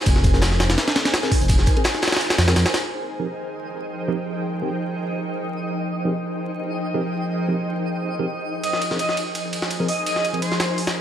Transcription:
0.06 F1, kick, closed hi-hat, ride
0.16 snare
0.24 kick, closed hi-hat, ride
0.34 C4 G#4 A#4, snare, closed hi-hat
0.42 snare, closed hi-hat, ride
0.51 snare, closed hi-hat
0.60 snare, closed hi-hat, ride
0.70 snare, ride
0.78 snare, closed hi-hat, ride
0.88 snare, ride
0.95 snare, closed hi-hat, ride
1.05 snare, ride
1.14 snare, closed hi-hat, ride
1.23 C4 G#4 A#4, snare, closed hi-hat
1.32 kick, closed hi-hat, open hi-hat
1.41 F1, closed hi-hat
1.48 kick, closed hi-hat, ride
1.59 F1, snare
1.66 kick, closed hi-hat, ride
1.77 C4 G#4 A#4, ride
1.84 snare, closed hi-hat, ride
1.94 snare, closed hi-hat
2.02 snare, closed hi-hat, ride
2.08 snare, ride
2.12 snare, closed hi-hat, ride
2.17 snare, ride
2.20 snare, closed hi-hat, ride
2.30 snare, closed hi-hat, ride
2.38 F2, snare, closed hi-hat, ride
2.48 C4 G#4 A#4, snare, ride
2.56 F2, snare, closed hi-hat, ride
2.66 snare, ride
2.74 snare, closed hi-hat, ride
2.92 F3 D#4 G#4 A#4 C5 D#5 G5
3.19 F3 C4 D#4 G4 G#4 A#4
4.08 F3 C4 D#4 G4 G#4 A#4
4.62 F3 C4 D#4 G4 G#4 A#4
5.77 F3 D#4 G#4 A#4 C5 G5
6.05 F3 C4 D#4 G4 G#4 A#4
6.94 F3 C4 D#4 G4 G#4 A#4
7.48 F3 C4 D#4 G4 G#4 A#4
8.19 F3 C4 D#4 G4 G#4 A#4
8.63 F3 D#4 G#4 A#4 C5 D#5 G#5, ride
8.73 snare
8.82 ride
8.91 F3 C4 G#4 A#4, snare
8.99 D#5, ride
9.09 snare
9.17 ride
9.35 ride
9.53 ride
9.62 snare
9.71 ride
9.80 F3 C4 G#4 A#4
9.88 D#5, open hi-hat
10.06 D#5, ride
10.16 snare
10.25 ride
10.33 F3 C4 G#4 A#4, ride
10.42 C5, ride
10.52 snare
10.60 snare, ride
10.78 open hi-hat
10.87 snare, ride

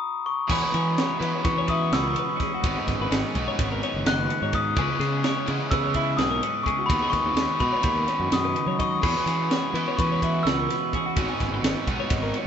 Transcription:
Already playing: F#4 A#5 D#6
0.26 C#6
0.48 E2 E3 G#3 B3 E4 G#4, kick, crash
0.52 C#4 F#4 B5
0.63 B4
0.74 E3 C#4 G#4, ride
0.98 F#4 C#5, snare, ride
1.19 E3 G#3 B3 E4 F#4 D#5, ride
1.35 C#5
1.44 E3 C#4 B4 C#6, kick, snare, ride
1.58 C#5
1.67 E4 F#4 D#6, kick, ride
1.90 C#2 B2 F#4 E6, snare, ride
1.95 B4
2.07 A#4
2.13 F#4, ride
2.19 B4
2.36 E3 C#4 F#4
2.40 G#4, kick, snare, ride
2.54 F#4
2.61 G#1 G#2 D#3 G#3 B3 C#4 F#4, kick, ride
2.66 B3 D#4
2.79 G#4
2.86 G#1 B3, kick, snare, ride
2.99 G#1 B4
3.10 G#1 C#4, snare, ride
3.25 G#4
3.34 B1 G#2 D#3 G#3 B3 D#4 F#4, kick, ride
3.48 C#5
3.59 G#1 B3, kick, ride
3.72 A#4
3.83 C#4 C#5, ride
3.94 F#1
4.06 F#1 D#3 F#4 D#5 F#6, snare, ride
4.20 B4
4.29 C#4, ride
4.42 G#2 C#5
4.52 G#2 B3 C#4 F#4 D#5 D#6, kick, ride
4.76 C#2 C#3 G#3 B3 C#4 E4 G#4 C#6, kick, ride
4.89 B4
4.99 C#3 B3 G#4, snare, ride
5.24 E4 C#5, snare, ride
5.46 C#3 E3 G#3 C#4 E4 F#4 D#5, ride
5.60 G#4 C#5
5.71 C#3 B3 B4 E6, kick, snare, ride
5.83 C#5
5.94 E4, kick, ride
6.17 B1 G#2 G#4 B4 D#6, snare, ride
6.31 A#4
6.42 C#4 B4, ride
6.54 E4
6.63 C#3 B3 E4 G#4 C#6, kick
6.68 ride
6.79 F#4
6.86 D#2 D#3 G#3 B3 C#4 D#4 B5, kick
6.90 F#4, ride
7.02 G#4
7.10 D#2 B3 C#6, kick, snare, ride
7.24 D#2 B4
7.35 D#2 C#4, snare, ride
7.50 G#4
7.60 B2 D#3 G#3 B3 D#4 F#4 B5, kick, ride
7.73 C#5
7.83 D#2 B3 B5, kick, ride
7.97 A#4
8.08 C#4 C#5, snare, ride
8.20 F#2
8.31 F#2 B2 D#5 D#6, snare, ride
8.45 B4
8.55 C#3, ride
8.67 F#3 C#5
8.79 D#3 D#5 C#6, kick, ride
9.02 E2 E3 G#3 B3 C#4 E4 F#4 G#4 B5, kick, crash
9.16 B4
9.26 E3 C#4 G#4, snare, ride
9.51 F#4 C#5, snare, ride
9.74 E3 G#3 B3 E4 F#4 D#5, ride
9.88 C#5
9.96 E3 B4 C#6, kick, ride
10.01 C#4
10.12 C#5
10.22 E4 F#4, kick, ride
10.43 C#2 B2 F#4 E6, snare, ride
10.48 B4
10.60 A#4
10.69 F#4 B4, snare, ride
10.93 E3 C#4 F#4 G#4, kick, ride
11.06 F#4
11.15 G#1 G#2 D#3 G#3 B3 C#4 D#4 F#4, kick, ride
11.29 G#4
11.40 G#1 B3, kick, snare, ride
11.52 G#1 B4
11.62 G#1 C#4, snare, ride
11.76 G#4
11.86 B1 G#2 D#3 G#3 B3 D#4 F#4, kick, ride
12.00 C#5
12.10 G#1 B3, kick, ride
12.23 A#4
12.34 C#4 C#5, ride

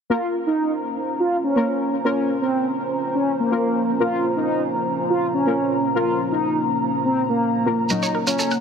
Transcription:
0.10 A#3 C#4 F4 A#4 C5
0.24 A#5
0.36 C5
0.46 D#4
1.20 F4
1.44 C#4
1.56 A#3 F4 A#4
2.05 A#3 C#4 F4 A#4
2.42 C4
3.15 C#4
3.39 A#3
3.51 A#3 F4 A#4
4.00 A#3 F4 A#4
4.37 D#4
5.10 F4
5.34 C#4
5.46 A#3 F4 A#4
5.95 A#3 F4 A#4
6.32 D#4
7.05 C4
7.29 A#3
7.66 A#3 F4 A#4
7.90 A#2 F#3 A#3 C#4 D#4 F#4 A#4 C#5, shekere
8.03 C#5, shekere
8.15 A#4
8.27 C#4 F4, shekere
8.36 F#4 A4, shekere
8.51 F#5, shekere

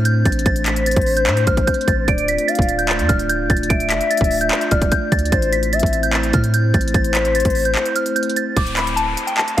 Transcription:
Already playing: A2 A3 C4 D4 C5
0.05 G6, closed hi-hat
0.25 A1 A6, kick, closed hi-hat
0.32 closed hi-hat
0.39 closed hi-hat
0.46 A1 C5 A6, kick, closed hi-hat
0.56 closed hi-hat
0.66 B6, clap, closed hi-hat
0.76 closed hi-hat
0.86 A6, closed hi-hat
0.91 closed hi-hat
0.96 A1, kick, closed hi-hat
1.02 closed hi-hat
1.06 open hi-hat
1.17 G6, closed hi-hat
1.27 A2, clap
1.37 closed hi-hat
1.47 A1 F6, kick, closed hi-hat
1.57 kick, closed hi-hat
1.67 G6, kick, closed hi-hat
1.74 closed hi-hat
1.81 closed hi-hat
1.88 A1 A6, kick, closed hi-hat
2.08 D1 A3 F4 D5 D7, kick, closed hi-hat
2.18 closed hi-hat
2.28 B6, closed hi-hat
2.38 closed hi-hat
2.48 F5 A6, closed hi-hat
2.55 D1, kick, closed hi-hat
2.62 closed hi-hat
2.69 closed hi-hat
2.78 G6, closed hi-hat
2.89 A6, clap
2.99 F2, closed hi-hat
3.09 D1 F6, kick, closed hi-hat
3.19 closed hi-hat
3.29 G6, closed hi-hat
3.50 D1 A6, kick, closed hi-hat
3.57 closed hi-hat
3.63 closed hi-hat
3.70 D1 E5 D7, kick, closed hi-hat
3.80 closed hi-hat
3.90 F1 B6, clap, closed hi-hat
4.01 closed hi-hat
4.11 A6, closed hi-hat
4.17 D1, kick, closed hi-hat
4.24 closed hi-hat
4.31 open hi-hat
4.41 G6, closed hi-hat
4.51 clap
4.61 closed hi-hat
4.71 D1 D5 F6, kick, closed hi-hat
4.82 kick, closed hi-hat
4.92 G6, kick, closed hi-hat
5.12 D2 A6, kick, closed hi-hat
5.19 closed hi-hat
5.25 closed hi-hat
5.32 A1 C4 E4 C5 A6, kick, closed hi-hat
5.42 closed hi-hat
5.53 B6, closed hi-hat
5.63 closed hi-hat
5.73 E5 A6, closed hi-hat
5.79 A1, kick, closed hi-hat
5.86 closed hi-hat
5.93 closed hi-hat
6.03 G6, closed hi-hat
6.13 A6, clap
6.23 closed hi-hat
6.33 A2 F6, kick, closed hi-hat
6.44 closed hi-hat
6.54 G6, closed hi-hat
6.74 A1 A6, kick, closed hi-hat
6.81 closed hi-hat
6.88 closed hi-hat
6.94 A1 C5 A6, kick, closed hi-hat
7.04 closed hi-hat
7.15 B6, clap, closed hi-hat
7.25 closed hi-hat
7.35 A6, closed hi-hat
7.40 closed hi-hat
7.45 A1, kick, closed hi-hat
7.50 closed hi-hat
7.55 open hi-hat
7.65 G6, closed hi-hat
7.75 clap
7.86 closed hi-hat
7.96 F6, closed hi-hat
8.06 closed hi-hat
8.16 G6, closed hi-hat
8.23 closed hi-hat
8.30 closed hi-hat
8.36 A6, closed hi-hat
8.57 D1 D6, kick, closed hi-hat, downlifter
8.67 closed hi-hat
8.77 B5, clap, closed hi-hat
8.87 closed hi-hat
8.96 A5, closed hi-hat
9.17 closed hi-hat
9.27 G5, closed hi-hat
9.37 A5, clap
9.48 closed hi-hat

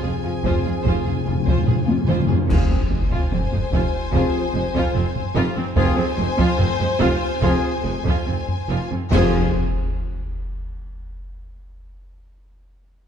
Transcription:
Already playing: F3 C4 G#4 G#5
0.03 F1 F2 F4 G#4
0.13 F2
0.20 F2 F4
0.25 F2 F4
0.35 F2
0.44 F1 F2 F4 C5, taiko
0.51 F2
0.58 F2
0.64 F2 F4 G#4
0.74 F2
0.81 F2 C5
0.85 F1 F2 F4, taiko
0.89 F2
0.97 F2
1.04 F2 F4 G#4
1.11 F2
1.19 F2
1.25 F1 F2 F4
1.34 F2
1.42 F2 C5
1.46 F2 F4, taiko
1.58 F2
1.65 F1 F2 G#4, taiko low-mid
1.70 F2 F4
1.81 F2 F4
1.87 F2 F4, taiko high
1.96 F2
2.04 F2 C5
2.08 F1 F2 F4, taiko mid
2.19 F2
2.27 F2 G#4, taiko low
2.31 F2 F4
2.41 F2
2.47 F1 F2 F3 C4 F4 G#4 C5 G#5, concert bass drum, taiko, crash
2.51 sub drop
2.70 F2 C4
2.91 F1 F2 G#3
3.10 F2 F4, taiko
3.31 F1 F2 C4, taiko low
3.52 F2 G#3, taiko low
3.71 F1 F2 F4, taiko
4.12 F1 F2 F3 C4 F4 G#4, taiko
4.54 F1 F2 G#3
4.75 F2 F4, taiko
4.95 F1 F2 C4
5.16 taiko low
5.35 F1 F2 F4
5.56 F2 C4, taiko low
5.76 F1 F2 F3 C4 F4 G#4 C5 G#5, taiko
5.97 F2 C4
6.18 F1 F2 G#3
6.38 F2 F4, taiko
6.58 F1 F2 C4, taiko low
6.79 F2 G#3, taiko low
7.00 F1 F2 F4, taiko
7.42 F1 F2 F3 C4 F4 G#4, taiko
7.84 F1 F2 G#3
8.05 F2 F4, taiko
8.26 F1 F2 C4
8.48 taiko low
8.68 F1 F2 F4
8.90 F2 C4, taiko low
9.11 F1 F2 F3 C4 F4 G#4 C5 G#5, concert bass drum, taiko low, crash, impact

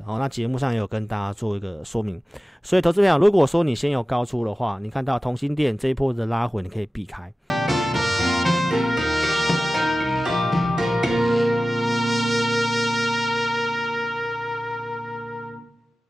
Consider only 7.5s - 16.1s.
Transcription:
Already playing: D3 A#3 C4 D4 F4 G4
7.55 A#1
7.68 F4 A4, high conga, low conga, short guiro, claves
7.93 G1 D4 F4 A#4, muted steel-string acoustic guitar stroke, high conga, low conga, long guiro
8.19 F2 A#3 C4 F4, high conga
8.45 D3 A#3 C4 F4 C5, high conga, short guiro, claves
8.58 A#1
8.71 A#3 C4 F4 G4 A#4, high conga, short guiro
8.96 D#2 D#3 G3 D#4 F4, high conga, long guiro
9.23 G4, high conga, claves
9.36 D#2
9.49 high conga, short guiro
9.62 D#2
9.74 D#4, high conga, short guiro
10.00 C2, muted steel-string acoustic guitar stroke, high conga, long guiro, claves
10.25 A#1 G3 D#4 F4 G4, high conga
10.52 C2 D#3 G3 D#4 F4, high conga, short guiro
10.77 A#1 G3 D#4 F4 A#4, high conga, short guiro
11.03 A#1 A#2 D3 A#3 C4 F4 A#4, low conga, long guiro, claves

